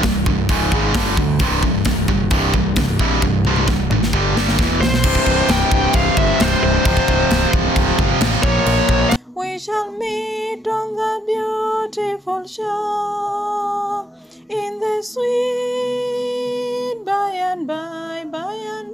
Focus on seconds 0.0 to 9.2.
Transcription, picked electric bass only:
0.04 0.26 C1 medium
0.26 0.48 C1 loud
0.49 0.71 C#1 medium
0.72 0.94 G#1 medium
0.95 1.17 G1 medium
1.17 1.39 D2 medium
1.40 1.62 C1 medium
1.63 1.85 C1 medium
1.86 2.08 C1 medium
2.08 2.30 G1 medium
2.31 2.53 C1 medium
2.54 2.76 C1 medium
2.77 2.98 C1 medium
2.99 3.21 A#1 medium
3.22 3.44 C1 medium
3.45 3.67 C1 medium
3.68 3.90 C1 medium
3.91 4.13 G#1 medium
4.13 4.35 G1 medium
4.36 4.58 G1 medium
4.59 4.80 E1 medium
4.81 5.03 B1 medium
5.04 5.18 C1 loud
5.27 5.41 C1 medium
5.48 5.62 C1 loud
5.72 5.86 C1 medium
5.94 6.08 C1 medium
6.17 6.31 G1 loud
6.40 6.54 C1 loud
6.63 6.77 C1 medium
6.86 6.99 C1 loud
7.08 7.22 C1 medium
7.30 7.44 C1 medium
7.53 7.67 C1 loud
7.76 7.90 C1 medium
7.99 8.13 G1 medium
8.21 8.35 A1 loud
8.43 8.57 A#1 medium
8.66 8.80 A#1 medium
8.89 9.03 A#1 medium
9.12 9.16 A#1 medium

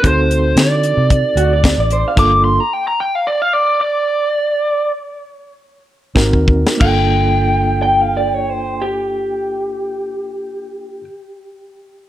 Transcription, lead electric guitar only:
0.07 0.55 C5 medium
0.60 3.26 D5 medium
2.19 2.44 D6 medium
2.44 2.60 C6 medium
2.60 2.73 A#5 medium
2.73 2.86 G5 medium
2.88 2.98 A#5 medium
3.00 3.15 G5 loud
3.15 3.26 F5 medium
3.27 3.42 D5 medium
3.42 3.53 F5 medium
3.53 3.79 D5 medium
3.81 4.91 D5 medium
6.81 11.04 G5 medium

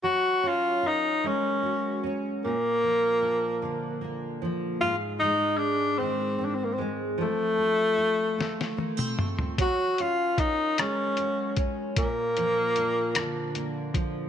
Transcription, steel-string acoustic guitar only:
0.03 2.43 F#3 medium
0.43 2.02 C#4 soft
0.83 4.33 A#4 soft
1.24 2.51 G#3 medium
1.63 2.51 F#4 soft
2.03 2.51 C#4 soft
2.44 4.80 A#2 medium
2.83 4.41 F3 soft
3.22 4.89 D4 medium
3.62 4.89 D3 medium
4.01 4.89 A#3 soft
4.42 4.89 F3 medium
4.81 7.19 G#2 medium
5.22 6.77 G#3 soft
6.00 7.17 D#3 medium
6.38 8.77 C4 soft
6.78 7.27 G#3 medium
7.18 9.58 F3 medium
7.58 8.37 A3 soft
7.97 9.66 F4 medium
8.38 9.16 A3 medium
8.77 8.97 A#3 soft
8.97 9.66 C4 soft
9.18 9.66 A3 soft
9.59 11.97 F#3 medium
10.00 11.56 C#4 soft
10.37 13.87 A#4 medium
10.78 12.05 G#3 medium
11.18 12.05 F#4 soft
11.57 12.05 C#4 medium
11.96 14.29 A#2 medium
12.37 13.93 F3 soft
12.77 14.29 D4 medium
13.17 14.29 D3 medium
13.56 14.29 A#3 soft
13.94 14.29 F3 medium

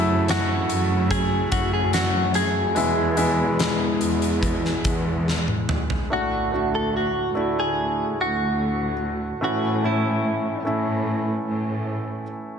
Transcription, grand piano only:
0.00 0.65 C#3 medium
0.00 2.79 F#3 medium
0.00 2.78 A3 medium
0.00 2.77 E4 medium
2.75 3.97 B2 medium
2.75 3.15 G#3 medium
2.75 3.15 B3 medium
2.75 3.16 E4 medium
3.16 4.76 G#3 medium
3.16 4.76 B3 medium
3.16 4.76 E4 medium
6.10 7.32 A2 soft
6.10 6.50 A3 medium
6.10 6.51 D4 soft
6.10 6.51 F#4 medium
6.52 7.31 A3 soft
6.52 7.32 D4 soft
6.52 7.32 F#4 medium
7.35 8.92 A3 medium
7.35 8.93 D4 soft
7.35 8.93 E4 medium
9.41 10.61 A2 medium
9.41 10.61 E3 soft
9.41 9.81 A3 medium
9.41 9.81 C#4 medium
9.41 9.82 E4 medium
9.83 10.61 A3 medium
9.83 10.62 C#4 soft
9.83 10.62 E4 medium
10.65 12.22 A3 medium
10.65 12.22 C#4 soft
10.65 12.23 E4 medium

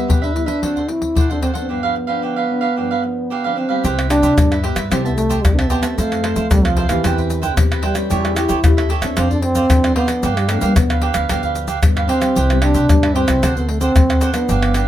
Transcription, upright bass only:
3.84 4.18 C2 medium
4.23 4.35 C3 medium
4.38 4.72 G2 medium
4.76 4.88 G2 medium
4.91 5.36 C2 medium
5.44 5.67 C2 medium
5.98 6.32 F2 loud
6.36 6.48 F3 medium
6.51 6.85 C2 medium
6.90 7.02 D#2 medium
7.05 7.50 E2 medium
7.57 7.80 E2 medium
8.11 8.45 E2 loud
8.50 8.61 E3 medium
8.65 8.98 E2 medium
9.02 9.14 E2 medium
9.18 9.63 F2 loud
9.71 9.93 F2 medium
10.24 10.58 G2 medium
10.62 10.74 G3 medium
10.77 11.11 D2 medium
11.15 11.27 D2 medium
11.30 11.75 D2 medium
11.84 12.06 G2 medium
12.37 12.71 C2 loud
12.75 12.87 C3 medium
12.90 13.24 G2 medium
13.28 13.40 C2 medium
13.43 13.88 D2 medium
13.96 14.19 D2 medium
14.50 14.83 G1 medium

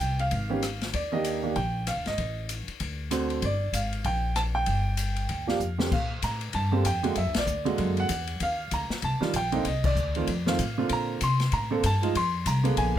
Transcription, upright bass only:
0.00 0.29 C2 medium
0.31 0.90 G#1 medium
0.94 1.53 D#2 medium
1.56 1.94 A#1 medium
1.97 2.07 D2 medium
2.07 2.17 G#1 medium
2.18 2.65 A1 medium
2.68 muted upright bass stroke soft
2.80 3.39 D2 medium
3.42 3.71 G1 medium
3.72 4.02 G#1 medium
4.05 4.64 A#1 medium
4.67 5.26 G1 medium
5.30 5.58 D2 medium
5.60 5.89 F2 medium
5.92 6.22 A#2 medium
6.23 6.53 A2 medium
6.54 6.84 G2 medium
6.85 7.15 F2 medium
7.16 7.26 F#2 medium
7.26 7.35 D2 medium
7.36 7.46 A#1 medium
7.46 7.77 D2 medium
7.78 8.08 F#2 medium
8.09 8.39 E2 medium
8.41 8.71 D#2 medium
8.72 8.89 D2 medium
8.90 muted upright bass stroke soft
9.03 9.20 C2 medium
9.20 muted upright bass stroke soft
9.34 9.64 A#1 medium
9.65 9.95 C2 medium
9.95 10.26 D2 medium
10.28 10.57 F2 medium
10.59 10.89 A2 medium
10.90 11.20 A#2 medium
11.21 11.51 C3 medium
11.52 11.82 A2 medium
11.84 12.13 G2 loud
12.15 12.44 F2 medium
12.46 12.76 C2 loud
12.77 12.98 A#1 medium

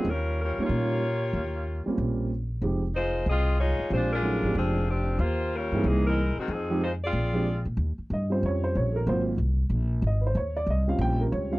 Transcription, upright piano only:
0.59 1.00 G3 soft
0.59 1.00 A#3 medium
0.59 1.01 C#4 soft
0.59 1.01 D#4 soft
0.59 1.01 F4 medium
1.86 2.28 G3 medium
1.86 2.29 A#3 medium
1.86 2.29 C4 medium
1.86 2.29 C#4 medium
1.86 2.29 F4 medium
2.61 2.81 F3 medium
2.61 2.81 G#3 medium
2.61 2.81 C4 soft
2.61 2.82 D#4 soft
2.61 2.82 G4 medium
3.90 4.10 F3 medium
3.90 4.10 G#3 soft
3.90 4.10 C4 soft
3.90 4.10 D4 medium
3.90 4.11 G4 medium
4.22 4.42 F#3 medium
4.22 4.42 A3 medium
4.22 4.42 C#4 medium
4.22 4.43 D#4 medium
4.22 4.42 G#4 medium
4.44 4.72 F3 medium
4.44 4.73 G#3 medium
4.44 4.73 C4 medium
4.44 4.73 D4 soft
4.44 4.73 G4 medium
5.74 6.15 E3 medium
5.74 6.15 A#3 medium
5.74 6.15 C4 medium
5.74 6.15 D#4 medium
5.74 6.16 G#4 medium
6.70 6.80 F3 medium
6.70 6.81 G#3 medium
6.70 6.81 C4 medium
6.70 6.81 D#4 medium
6.70 6.81 G4 medium
7.33 7.44 F3 medium
7.33 7.44 G#3 medium
7.33 7.45 C4 medium
7.33 7.45 D4 medium
7.33 7.45 G4 medium
8.13 8.32 D#5 medium
8.30 9.03 G3 soft
8.30 9.03 C4 soft
8.30 9.03 C#4 soft
8.30 9.03 F4 soft
8.30 8.43 C5 medium
8.46 8.64 C#5 medium
8.64 8.75 C5 medium
8.77 8.96 C#5 medium
8.92 8.94 A4 soft
8.92 9.07 A#4 medium
9.07 9.31 F#3 soft
9.07 9.31 A#3 soft
9.07 9.31 C4 soft
9.07 9.31 F4 medium
9.07 9.21 C5 medium
10.07 10.25 D#5 medium
10.21 10.23 B4 medium
10.27 10.37 C5 medium
10.37 10.56 C#5 medium
10.57 10.68 D5 medium
10.70 10.89 D#5 medium
10.88 11.50 G3 soft
10.88 11.50 C4 soft
10.88 11.51 C#4 soft
10.88 11.51 F4 medium
10.88 11.00 F5 medium
11.01 11.21 G5 medium
11.21 11.32 A#4 medium
11.32 11.52 C#5 medium
11.51 11.59 G3 soft
11.51 11.59 C4 soft
11.51 11.59 C#4 soft
11.51 11.59 F4 soft
11.51 11.59 F5 medium

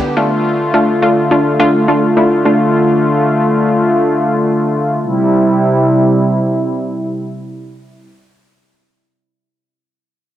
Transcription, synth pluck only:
0.00 0.11 B3 medium
0.00 0.11 D4 medium
0.00 0.11 G4 loud
0.17 0.62 A3 loud
0.17 0.62 D4 medium
0.17 0.62 F4 loud
0.74 0.96 A3 medium
0.74 0.97 D4 medium
0.74 0.97 F4 loud
1.02 1.25 A3 medium
1.02 1.25 D4 medium
1.02 1.25 F4 loud
1.31 1.54 A3 medium
1.31 1.54 D4 medium
1.31 1.54 F4 loud
1.60 1.82 A3 loud
1.60 1.82 D4 loud
1.60 1.82 F4 loud
1.88 2.11 A3 medium
1.88 2.11 D4 medium
1.88 2.11 F4 loud
2.17 2.39 A3 medium
2.17 2.39 D4 medium
2.17 2.39 E4 loud
2.45 2.68 A3 medium
2.45 2.68 D4 medium
2.45 2.68 F4 medium

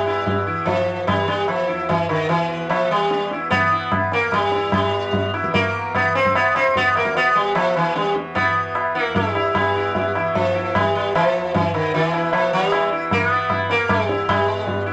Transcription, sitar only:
0.00 0.42 G3 medium
0.06 0.25 E4 soft
0.26 0.45 E4 soft
0.47 0.66 E4 soft
0.65 1.07 F3 medium
1.07 1.26 G3 medium
1.28 1.48 G3 medium
1.48 1.89 F3 medium
1.68 1.87 E4 soft
1.89 2.08 E3 medium
2.09 2.29 D#3 medium
2.29 2.69 E3 medium
2.69 2.91 F3 medium
2.91 3.29 G3 medium
3.33 3.50 E4 soft
3.50 4.13 B3 medium
3.72 3.91 E4 soft
4.13 4.34 A#3 medium
4.34 4.73 G3 medium
4.53 4.72 E4 soft
4.74 5.30 G3 medium
5.34 5.53 E4 soft
5.54 5.95 A#3 medium
5.95 6.15 B3 medium
6.15 6.35 C4 medium
6.35 6.55 B3 medium
6.56 6.76 C4 medium
6.77 6.96 B3 medium
6.97 7.16 A#3 medium
7.17 7.37 B3 medium
7.35 7.54 G3 medium
7.55 7.76 F3 medium
7.77 7.95 E3 medium
7.96 8.14 G3 medium
8.35 8.95 B3 medium
8.35 8.54 E4 soft
8.95 9.14 A#3 medium
8.95 9.14 E4 soft
9.15 9.54 G3 medium
9.15 9.34 E4 soft
9.35 9.54 E4 soft
9.55 10.11 G3 medium
9.76 9.94 E4 soft
9.96 10.14 E4 soft
10.16 10.34 E4 soft
10.35 10.75 F3 medium
10.55 10.73 E4 soft
10.76 10.94 G3 medium
10.95 11.15 G3 medium
11.15 11.54 F3 medium
11.54 11.73 E3 medium
11.74 11.94 D#3 medium
11.94 12.05 D#3 medium
12.05 12.33 E3 medium
12.14 12.32 E4 soft
12.33 12.51 F3 medium
12.53 12.89 G3 medium
12.74 12.91 E4 soft
12.92 13.10 E4 soft
13.12 13.27 A#3 medium
13.27 13.70 B3 medium
13.27 13.48 E4 soft
13.50 13.68 E4 soft
13.71 13.90 A#3 medium
13.89 14.28 G3 medium
14.09 14.27 E4 soft
14.29 14.83 G3 medium
14.86 14.93 E4 soft

